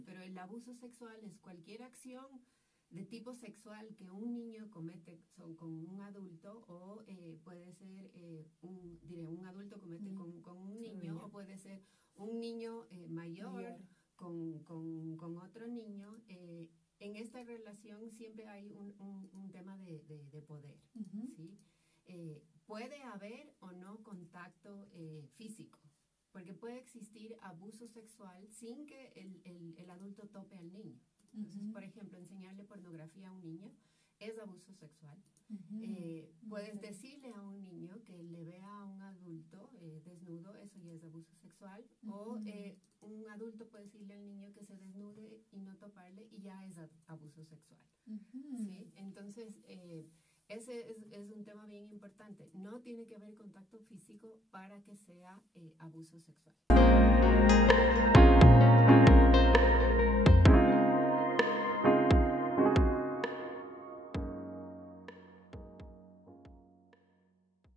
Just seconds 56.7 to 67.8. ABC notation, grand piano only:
X:1
M:4/4
L:1/16
Q:"Swing 16ths" 1/4=65
K:Bbm
V:1 name="Grand piano"
[A,CDF]4- [A,CDF] z [A,CDF]3 [A,CDF]6 z | [D,A,CE=EF]4- [D,A,C_E=EF] z [D,A,C_EF]3 [D,A,CEGA]6 z | [G,,A,B,DE]4- [G,,A,B,DE] z [G,,A,B,DE]3 [G,,A,B,DF]6 z |]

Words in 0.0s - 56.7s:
pero el abuso sexual es cualquier acción de tipo sexual que un niño comete son, con un adulto o eh, puede ser un, diré, un adulto comete uh -huh. con, con, un niño o puede ser un niño mayor, mayor. Con, con, con, otro niño en esta relación siempre hay un, un, un tema de, de, de poder, Ujú. ¿sí? Eh, puede haber o no contacto eh, físico, porque puede existir abuso sexual sin que el, el, el adulto tope al niño. Entonces, Ujú. por ejemplo, enseñarle pornografía a un niño es abuso sexual. Eh, puedes decirle a un niño que le vea a un adulto eh, desnudo, eso ya es abuso sexual. O eh, un adulto puede decirle al niño que se desnude y no toparle y ya es abuso sexual. ¿sí? Entonces, ese es, es un tema bien importante. No tiene que haber contacto físico para que sea abuso sexual.